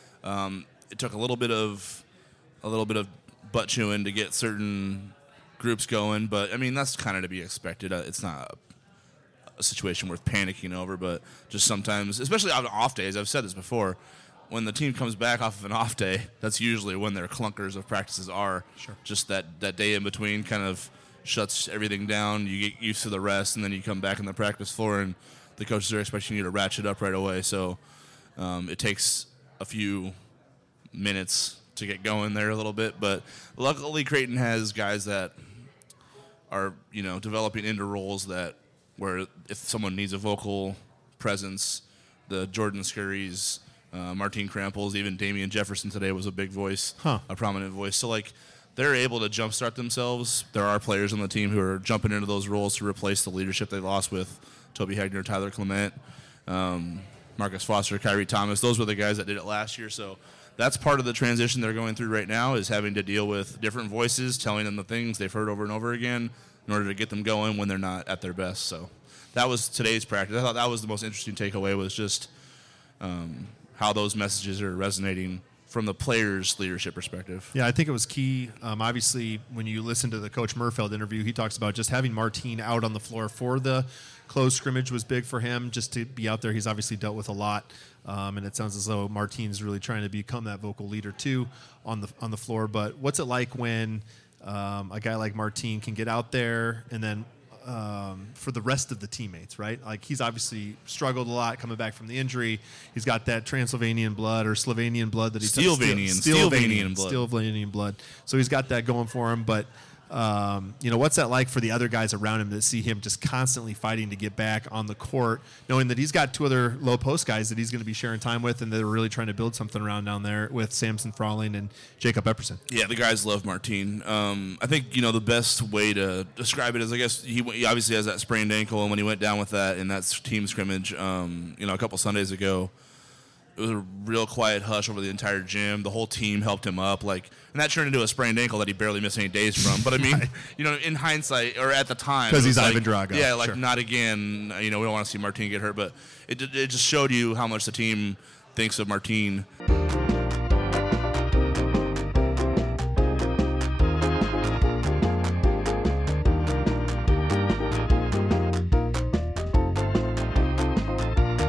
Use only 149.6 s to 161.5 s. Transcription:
149.68 D#2 D#3 F3 G3 D4 D#4 G4 A#4, kick, crash
149.90 C2 A#3 D4 D#4 F4 G4 C5, clap, ride bell
150.09 A#1 D4 D#4 G4 A#4, snare, ride bell
150.31 clap, ride bell
150.50 G1 G2 F3 B3 D4 F4 G4 B4, kick, ride bell
150.73 D4 F4 G4 B4 D5, clap, ride bell
150.91 A#1, snare, ride bell
151.03 D4 F4 G4 D5
151.14 B1 D#4 G4 A#4, clap, ride bell
151.32 C2 C3 D#3 A#3 C4 D4 D#4 G4 A#4, kick, ride bell
151.55 A#1 C4 D#4 G4 C5, clap, ride bell
151.74 C4 D#4 G4 C5, snare, ride bell
151.96 clap, ride bell
152.14 C2 C3 E3 A#3 C4 D4 E4 G4 A#4, kick, ride bell
152.38 C4 E4 G4 C5, clap, ride bell
152.57 A#1 G4 E5, snare, ride bell
152.79 B1 A#4 G5, snare, clap, ride bell
152.96 C2 C3 G3 G#3 C4 D#4 F4 G#4, kick, ride bell
153.20 A#1 C4 D#4 F4 G4 A#4, clap, ride bell
153.38 C2 C4 D#4 F4 G4, snare, ride bell
153.61 clap, ride bell
153.79 D#2 C4 D#4 F4 G#4 A#4, kick, ride bell
154.01 C4 D#4 F4 G#4 C5, clap, ride bell
154.20 G#1, snare, ride bell
154.33 C4 D#4 F4 G#4
154.43 A1 D4 F4 A#4, snare, clap, ride bell
154.52 snare
154.61 A#1 A#2 A#3 D4 F4 G#4, kick, ride bell
154.84 D2 G#3 A#3 C4 D4 F4 G4, clap, ride bell
155.02 F2 A#3 D4 F4 G#4, snare, ride bell
155.25 clap, ride bell
155.43 G#1 A#3 D4 F4 G4, kick, ride bell
155.65 A#3 D4 F4 G#4, clap, ride bell
155.84 C#2 G#4 F5, snare, ride bell
156.07 D2 D4 A#4, snare, clap, ride bell
156.25 D#2 D#3 G3 A#3 D4 D#4 F4 G4, kick, ride bell
156.48 C2 A#3 D4 D#4 F4 A#4, clap, ride bell
156.66 A#1 A#3 D4 D#4 A#4, snare, ride bell
156.89 G3 D4 F4, clap, ride bell
157.07 D2 A#3 D4 D#4 G4, kick, ride bell
157.30 G2 A#3 D4 D#4 G4 A#4, clap, ride bell
157.49 G#1, snare, ride bell
157.60 A#3 D4 D#4 G4 A#4
157.71 A1 D#4 F4 G#4, clap, ride bell
157.89 A#1 A#2 G#3 A#3 C4 D#4 F4 G#4, kick, ride bell
158.12 G2 A#3 D#4 F4 G4, clap, ride bell
158.31 F2 A#3 D#4 F4 G4, snare, ride bell
158.53 clap, ride bell
158.72 A#1 A#3 D#4 F4 A#4, kick, ride bell
158.94 D#4 C5, clap, ride bell
159.13 D#1 F4 D5, snare, ride bell
159.35 E1 G4 D#5, clap, ride bell
159.45 snare
159.53 F1 C4 D#4 F4 A4, kick, ride bell
159.76 G1 A3 C4 D#4 F4 A4, clap, ride bell
159.94 A1 C4 D#4 F4 C5, snare, ride bell
160.17 G3 A3 D#4, clap, ride bell
160.35 C2 C4 D#4 F4 G4 C5, kick, ride bell
160.58 C4 D#4 F4 A4, clap, ride bell
160.76 G#1, snare, ride bell
160.87 C4 D#4 F4 C5
160.99 A1 A4, clap, ride bell
161.16 A#1 A#2 A#3 D4 F4 A#4, kick, ride bell
161.38 D2 A#3 D4 F4 A#4, clap, ride bell

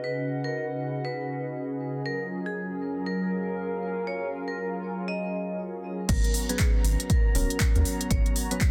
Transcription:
Already playing: C#3 C#4 D#4 F#4 G#4 B4 D#5 F#5
0.04 B4
0.44 A#4
1.05 B4
2.05 F#3 C#4 F4 A#4
2.46 G#4
2.52 A#4
2.85 F5
3.06 A#4
3.24 G#5
4.07 C#5
4.48 A#4
5.08 D#5
6.09 G#1 F#3 B3 C#4 F#4 A#4 A#5, kick, closed hi-hat, crash
6.24 closed hi-hat
6.30 B3
6.34 open hi-hat
6.49 F#3 B3 C#4 G#4 B4, closed hi-hat
6.59 C#5, kick, clap, closed hi-hat
6.76 A#5
6.84 G#1, open hi-hat
7.00 closed hi-hat
7.10 A#4, kick, closed hi-hat
7.35 D#1 F#3 B3 C#4 A#4, open hi-hat
7.50 closed hi-hat
7.60 kick, clap, closed hi-hat
7.75 D#2 F#3 B3 C#4 A#4, closed hi-hat
7.85 open hi-hat
8.01 closed hi-hat
8.10 G#1 F#3 B3 C#4 A#4 C#5, kick, closed hi-hat
8.26 closed hi-hat
8.36 open hi-hat
8.51 F#3 B3 C#4 B4, closed hi-hat
8.61 kick, clap, closed hi-hat

